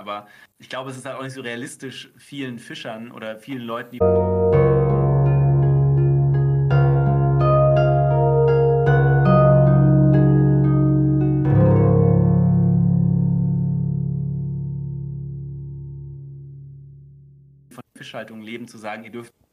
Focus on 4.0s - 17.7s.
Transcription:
4.00 4.55 F#2 medium
4.00 4.54 A#3 soft
4.00 5.24 F4 soft
4.00 4.55 F#4 medium
4.00 4.14 A#4 medium
4.00 4.52 C#5 medium
4.00 5.03 D#5 medium
4.00 6.69 F5 medium
4.00 4.54 F#5 medium
4.00 4.43 A#5 loud
4.15 4.54 A#4 soft
4.52 6.69 C#2 medium
4.52 8.43 C#5 medium
4.90 7.05 G#3 soft
5.26 5.96 F4 soft
5.62 6.33 G#4 soft
5.97 7.38 F4 soft
6.34 7.75 G#4 soft
6.70 8.85 C#2 medium
6.70 7.75 F5 medium
7.06 10.96 G#3 soft
7.39 8.88 F4 soft
7.39 7.99 D#5 medium
7.76 8.47 G#4 soft
7.76 8.46 F5 medium
8.10 8.88 A#4 soft
8.48 10.12 G#4 soft
8.48 8.88 F5 medium
8.86 11.43 C#2 medium
8.86 11.82 F#5 medium
9.25 11.81 F#3 soft
9.25 11.81 D#5 medium
9.67 10.63 D#4 soft
10.13 11.19 F#4 soft
10.13 14.04 G#4 medium
10.64 11.80 D#4 soft
11.21 11.80 F#4 soft
11.45 16.10 C#2 soft
11.50 16.15 G#2 soft
11.55 16.20 F3 soft
11.60 16.25 G#3 soft
11.65 16.30 A#3 soft
11.71 16.36 C#4 soft
11.76 16.41 C#5 soft

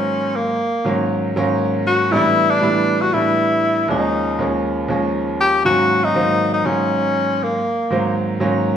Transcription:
0.00 0.54 G#2 medium
0.00 0.54 D#3 medium
0.00 0.54 F#3 medium
0.00 0.54 A#3 medium
0.00 0.37 C#4 medium
0.00 0.55 C5 medium
0.36 1.11 A#3 medium
0.84 1.32 G#2 medium
0.84 1.32 D#3 medium
0.84 1.33 F#3 medium
0.84 1.33 A#3 medium
0.84 1.33 C#4 medium
1.36 2.12 G#2 medium
1.36 2.12 D#3 medium
1.36 2.12 F#3 medium
1.36 2.12 A#3 medium
1.36 2.12 C#4 medium
1.87 2.13 F#4 medium
2.11 2.58 A2 medium
2.11 2.58 E3 medium
2.11 2.59 G3 medium
2.11 2.59 B3 medium
2.11 2.59 D4 medium
2.11 2.52 E4 loud
2.50 3.03 D4 loud
2.61 3.08 A2 medium
2.61 3.09 E3 medium
2.61 3.09 G3 medium
2.61 3.09 B3 medium
2.61 3.10 E4 medium
3.01 3.15 F#4 medium
3.12 3.88 A2 medium
3.12 3.88 E3 soft
3.12 3.88 G3 medium
3.12 3.88 B3 soft
3.12 3.89 D4 medium
3.12 3.89 E4 medium
3.88 4.35 D#2 medium
3.88 4.35 F3 medium
3.88 4.36 G#3 medium
3.88 4.36 A#3 medium
3.88 4.36 C#4 medium
3.88 4.61 D#4 medium
4.39 4.86 D#2 medium
4.39 4.86 F3 medium
4.39 4.86 G#3 medium
4.39 4.86 A#3 medium
4.39 4.86 C#4 medium
4.88 5.64 D#2 medium
4.88 5.64 F3 medium
4.88 5.64 G#3 medium
4.88 5.64 A#3 medium
4.88 5.64 C#4 medium
5.41 5.63 G4 medium
5.64 6.11 G#2 medium
5.64 6.11 D#3 medium
5.64 6.11 F#3 medium
5.64 6.12 A#3 medium
5.64 6.12 C#4 medium
5.64 6.06 F#4 loud
6.04 6.53 D#4 loud
6.14 6.61 G#2 medium
6.14 6.62 D#3 medium
6.14 6.62 F#3 medium
6.14 6.62 A#3 medium
6.14 6.62 C4 medium
6.54 6.67 D#4 medium
6.64 7.58 G#2 medium
6.64 7.58 D#3 medium
6.64 7.59 F#3 medium
6.64 7.59 A#3 medium
6.64 7.44 C#4 medium
6.64 7.59 D#4 medium
7.43 8.17 A#3 medium
7.90 8.37 G#2 medium
7.90 8.37 D#3 medium
7.90 8.38 F#3 medium
7.90 8.38 A#3 medium
7.90 8.38 C4 medium
8.40 8.76 G#2 medium
8.40 8.76 D#3 medium
8.40 8.76 F#3 medium
8.40 8.76 A#3 medium
8.40 8.76 C#4 medium

